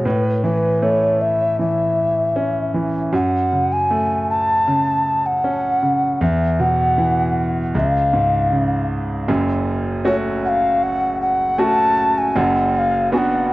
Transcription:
0.05 3.09 A2 medium
0.05 0.43 B4 medium
0.44 1.58 E3 soft
0.44 0.84 B4 medium
0.82 2.32 A3 soft
0.82 1.23 C#5 medium
1.21 1.60 E5 medium
1.59 2.73 E3 soft
1.59 2.71 E5 medium
2.36 3.11 C#4 soft
2.74 3.12 E3 soft
3.13 6.17 F#2 medium
3.13 3.74 F#5 medium
3.52 4.66 C#3 soft
3.72 4.29 G#5 medium
3.90 5.40 A3 soft
4.30 5.28 A5 medium
4.67 5.81 C#3 medium
5.26 6.22 F#5 medium
5.44 6.19 C#4 soft
5.83 6.20 C#3 soft
6.21 7.71 E2 medium
6.21 6.62 E5 medium
6.60 7.71 B2 soft
6.60 7.48 F#5 medium
6.98 7.72 E3 soft
7.75 9.25 C#2 medium
7.75 8.87 F5 medium
8.13 9.25 G#2 soft
8.52 9.26 C#3 soft
9.28 12.32 F#1 medium
9.28 12.32 F#2 medium
10.04 10.80 A3 soft
10.04 10.80 C#4 soft
10.04 10.80 F#4 medium
10.04 10.15 C#5 medium
10.45 10.85 F5 medium
10.45 10.49 F#5 medium
10.83 11.21 F#5 loud
11.21 11.60 F#5 loud
11.58 12.33 A3 medium
11.58 12.34 C#4 soft
11.58 12.34 F#4 medium
11.58 12.19 A5 loud
12.18 12.38 G#5 loud
12.35 13.52 F#1 medium
12.35 13.52 F#2 medium
12.35 12.75 F#5 loud
12.75 13.12 F5 loud
12.75 12.80 F#5 medium
13.12 13.52 B3 medium
13.12 13.52 D4 soft
13.12 13.52 F#4 medium
13.12 13.19 G#5 medium
13.18 13.52 F#5 loud

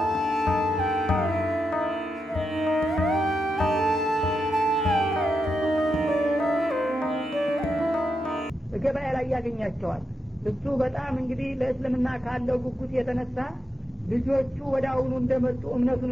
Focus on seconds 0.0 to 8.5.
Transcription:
0.00 2.89 D#2 medium
0.00 0.11 D3 medium
0.00 0.70 D#3 medium
0.00 1.22 A4 medium
0.00 0.81 A5 loud
0.11 1.09 D3 medium
0.11 tabla te medium
0.47 tabla na medium
0.47 tabla ge medium
0.70 1.71 D#3 medium
0.78 1.11 G5 medium
0.78 tabla ge soft
1.09 3.48 D3 medium
1.09 2.04 E5 medium
1.09 tabla na medium
1.09 tabla ge medium
1.18 1.25 G4 soft
1.25 2.15 E4 medium
1.71 2.30 D#3 soft
1.71 tabla na medium
2.28 4.07 D#3 medium
2.28 2.36 E5 medium
2.35 2.98 D#5 medium
2.35 tabla tin medium
2.35 tabla ge medium
2.51 3.15 D#4 medium
2.67 tabla na medium
2.82 tabla ke medium
2.89 5.25 D#2 medium
2.97 3.60 G5 loud
2.97 tabla na medium
2.97 tabla ge medium
3.13 3.78 G4 medium
3.48 5.84 D3 medium
3.59 4.52 A5 loud
3.59 tabla na medium
3.59 tabla ge medium
3.77 5.05 A4 medium
4.07 4.66 D#3 medium
4.23 tabla tin medium
4.23 tabla ge medium
4.52 4.82 A5 medium
4.66 6.43 D#3 medium
4.83 5.14 G5 medium
4.83 tabla tin medium
4.83 tabla ge medium
5.00 5.64 G4 medium
5.13 5.46 E5 medium
5.13 tabla na medium
5.26 7.61 D#2 medium
5.44 6.09 D#5 medium
5.44 tabla tin medium
5.44 tabla ge medium
5.62 6.26 D#4 medium
5.78 tabla na medium
5.84 8.19 D3 medium
5.94 tabla ke medium
6.08 6.40 D5 medium
6.08 tabla tin medium
6.24 6.56 D4 medium
6.39 6.72 E5 medium
6.39 tabla na medium
6.43 7.02 D#3 medium
6.55 6.84 E4 medium
6.71 7.07 C5 medium
6.71 tabla tin medium
6.87 7.21 C4 medium
7.02 8.50 D#3 medium
7.02 tabla na medium
7.32 7.60 D5 medium
7.32 tabla te medium
7.48 7.80 D4 medium
7.48 tabla te medium
7.59 8.50 D#2 medium
7.59 7.65 G5 medium
7.63 8.25 E5 medium
7.63 tabla ke medium
7.79 8.37 E4 medium
7.79 tabla te medium
7.94 tabla na medium
8.20 8.50 D3 medium
8.25 tabla na medium

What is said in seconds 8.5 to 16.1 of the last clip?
ገበያ ላይ ያገኛቸዋል። እሱ በጣም እንግዲህ ለእስልምና ካለው ጉጉት የተነሳ ልጆቹ ወደ አሁኑ እንደመጡ እምነቱን